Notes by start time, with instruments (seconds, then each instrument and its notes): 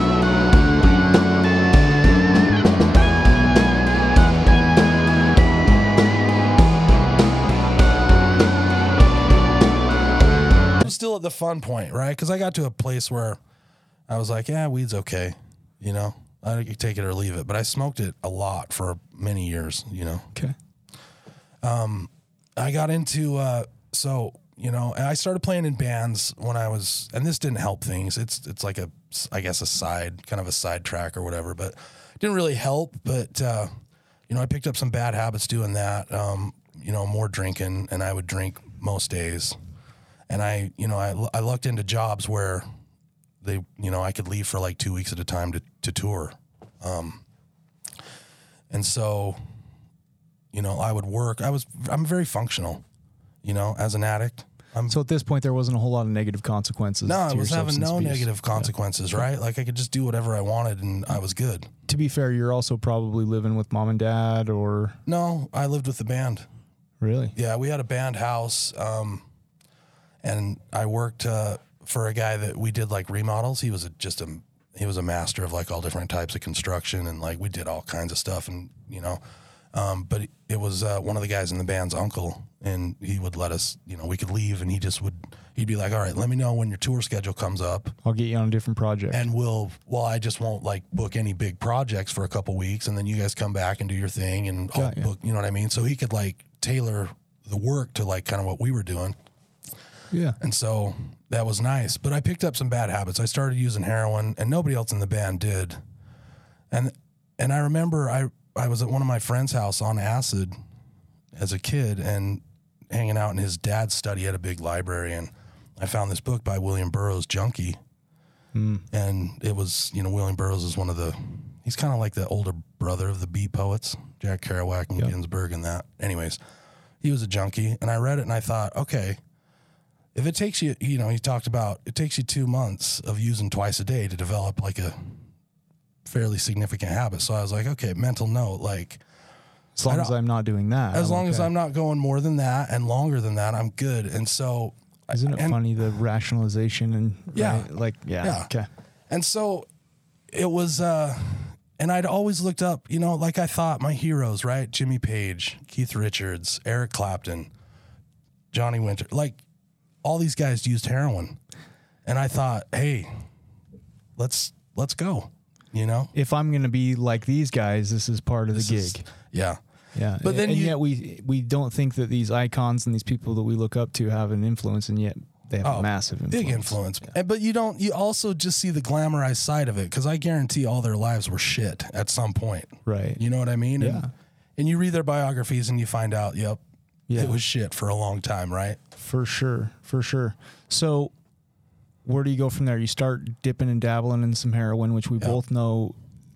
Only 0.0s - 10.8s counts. Already playing: fingered electric bass B1, distorted electric guitar F#3 A3 D4 F#4, lead electric guitar E5
0.08 overdriven electric guitar B2 F#3 B3 D4 F#4
0.22 overdriven electric guitar F#3 B3 D4 F#4, lead electric guitar F#5, crash
0.38 overdriven electric guitar B3 D4 F#4
0.53 fingered electric bass D2, overdriven electric guitar D3 A3 D4 F#4, kick, crash
0.83 fingered electric bass F#2, overdriven electric guitar D3 A3 D4 F#4, lead electric guitar F#5, kick, crash
0.99 overdriven electric guitar A3 D4 F#4
1.14 overdriven electric guitar D3 A3 D4 F#4, snare, crash
1.43 overdriven electric guitar D3 A3 D4 F#4, lead electric guitar A5, crash
1.59 overdriven electric guitar A3 D4 F#4
1.73 fingered electric bass D3, kick, crash
1.89 overdriven electric guitar A3 D4 F#4, snare
2.04 fingered electric bass F#2, overdriven electric guitar D3 A3 D4 F#4, kick, snare, crash
2.19 overdriven electric guitar A3 D4 F#4
2.34 distorted electric guitar A3, snare
2.49 fingered electric bass G#2, overdriven electric guitar D3 A3 D4 F#4
2.64 fingered electric bass F#2, overdriven electric guitar D3 A3 D4 F#4, snare
2.79 fingered electric bass E2, overdriven electric guitar A3 D4 F#4, snare
2.93 overdriven electric guitar E2 B2 E3 G#3 B3 G#4, fingered electric bass E2, lead electric guitar G#5, kick, crash
3.24 fingered electric bass B1, overdriven electric guitar E3 G#3 B3 G#4, kick, crash
3.40 overdriven electric guitar E3 G#3 B3 G#4
3.55 overdriven electric guitar E2 B2 E3 G#3 B3 G#4, snare, crash
3.84 overdriven electric guitar E3 G#3 B3 G#4, crash
4.00 overdriven electric guitar E3 G#3 B3 G#4
4.16 fingered electric bass E2, distorted electric guitar B3, lead electric guitar F#5, kick, crash
4.31 overdriven electric guitar E3 G#3 B3 G#4, snare
4.45 fingered electric bass E2, overdriven electric guitar E3 G#3 B3 G#4, lead electric guitar G#5, kick, crash
4.60 overdriven electric guitar E3 G#3 B3 G#4
4.77 distorted electric guitar G#3, snare, crash
4.91 overdriven electric guitar E2 B2 E3 G#3 B3 G#4
5.06 overdriven electric guitar E3 G#3 B3 G#4, crash
5.21 overdriven electric guitar E3 G#3 B3 G#4
5.36 overdriven electric guitar E2 B2 E3 G#3 B3 G#4, fingered electric bass E2, lead electric guitar B5, kick, crash
5.66 fingered electric bass G#2, overdriven electric guitar E3 G#3 B3 G#4, kick, crash
5.82 overdriven electric guitar E3 G#3 B3 G#4
5.97 overdriven electric guitar E2 B2 E3 G#3 B3 G#4, snare, crash
6.28 overdriven electric guitar E3 G#3 B3 G#4, crash
6.44 overdriven electric guitar E3 G#3 B3 G#4
6.57 fingered electric bass E3, distorted electric guitar B3, kick, crash
6.74 overdriven electric guitar E3 G#3 B3 G#4
6.88 fingered electric bass C2, overdriven electric guitar E3 G#3 B3 G#4, kick, snare, crash
7.04 overdriven electric guitar E3 G#3 B3 G#4
7.18 distorted electric guitar G#3, snare, crash
7.34 overdriven electric guitar E2 B2 E3 G#3 B3 G#4
7.49 fingered electric bass B1, overdriven electric guitar B2 F#3 B3 D4 F#4, crash
7.64 overdriven electric guitar B3 D4 F#4
7.79 overdriven electric guitar B2 F#3 B3 D4 F#4, lead electric guitar F#5, kick, crash
8.09 fingered electric bass F#2, overdriven electric guitar F#3 B3 D4 F#4, kick, crash
8.25 overdriven electric guitar B3 D4 F#4
8.39 overdriven electric guitar B2 F#3 B3 D4 F#4, snare, crash
8.69 overdriven electric guitar F#3 B3 D4 F#4, crash
8.84 overdriven electric guitar B3 D4 F#4
8.99 fingered electric bass B1, distorted electric guitar D4, lead electric guitar D5, kick, crash
9.14 overdriven electric guitar B3 D4 F#4, snare
9.29 fingered electric bass B1, overdriven electric guitar F#3 B3 D4 F#4, lead electric guitar D5, kick, snare, crash
9.44 overdriven electric guitar B3 D4 F#4
9.60 distorted electric guitar A3, snare, crash
9.75 overdriven electric guitar B2 F#3 B3 D4 F#4
9.89 overdriven electric guitar F#3 B3 D4 F#4, lead electric guitar F#5, crash
10.04 overdriven electric guitar B3 D4 F#4
10.19 fingered electric bass D2, overdriven electric guitar D3 A3 D4 F#4, kick, crash
10.49 fingered electric bass F#2, overdriven electric guitar D3 A3 D4 F#4, kick, crash
10.65 overdriven electric guitar A3 D4 F#4
10.80 overdriven electric guitar D3, crash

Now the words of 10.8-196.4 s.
was still at the fun point, right? Because I got to a place where I was like, yeah, weed's okay. You know, I could take it or leave it. But I smoked it a lot for many years, you know. Okay. Um, I got into, uh, so, you know, and I started playing in bands when I was, and this didn't help things. It's, it's like a, I guess, a side, kind of a side track or whatever, but didn't really help. But, uh, you know, I picked up some bad habits doing that. Um, you know, more drinking, and I would drink most days. And I, you know, I, I looked into jobs where they, you know, I could leave for like two weeks at a time to, to tour. Um, and so, you know, I would work. I was, I'm very functional, you know, as an addict. I'm, So, at this point, there wasn't a whole lot of negative consequences. no, I was having no abuse. negative consequences, right? Like I could just do whatever I wanted and I was good. To be fair, you're also probably living with mom and dad, or No, I lived with the band. really? Yeah, we had a band house, um, and I worked uh, for a guy that we did like remodels. He was a, just a he was a master of like all different types of construction, and like we did all kinds of stuff, and you know, um, but it was uh, one of the guys in the band's uncle, and he would let us, you know, we could leave, and he just would he'd be like, all right, let me know when your tour schedule comes up, I'll get you on a different project. and we'll well i just won't like book any big projects for a couple weeks and then you guys come back and do your thing and I'll Got ya. book you know what i mean so he could like tailor the work to like kind of what we were doing yeah. and so that was nice. But i picked up some bad habits. I started using heroin and nobody else in the band did. And and i remember i i was at one of my friend's house on acid as a kid and hanging out in his dad's study at a big library, and I found this book by William Burroughs, Junky, hmm. and it was you know William Burroughs is one of the he's kind of like the older brother of the Beat poets, Jack Kerouac and Ginsberg and that. Anyways, he was a junkie, and I read it and I thought, okay, if it takes you, you know, he talked about it takes you two months of using twice a day to develop like a fairly significant habit. So I was like, okay, mental note, like As long as I'm not doing that. as I'm long as. I'm not going more than that and longer than that, I'm good. And so, Isn't it and- funny the rationalization and Yeah. right? like yeah, Yeah. okay. And so it was, uh, and I'd always looked up, you know, like I thought my heroes, right? Jimmy Page, Keith Richards, Eric Clapton, Johnny Winter, like all these guys used heroin. And I thought, hey, let's let's go. You know? If I'm going to be like these guys, this is part of the gig. is- yeah. yeah, but then and you- yet we we don't think that these icons and these people that we look up to have an influence, and yet they have a oh, massive influence. Oh, Big influence. And- But you don't, you also just see the glamorized side of it because I guarantee all their lives were shit at some point. Right. You know what I mean? Yeah. And, and you read their biographies and you find out, yep, Yeah. it was shit for a long time, right? For sure, for sure. So, where do you go from there? You start dipping and dabbling in some heroin, which we both know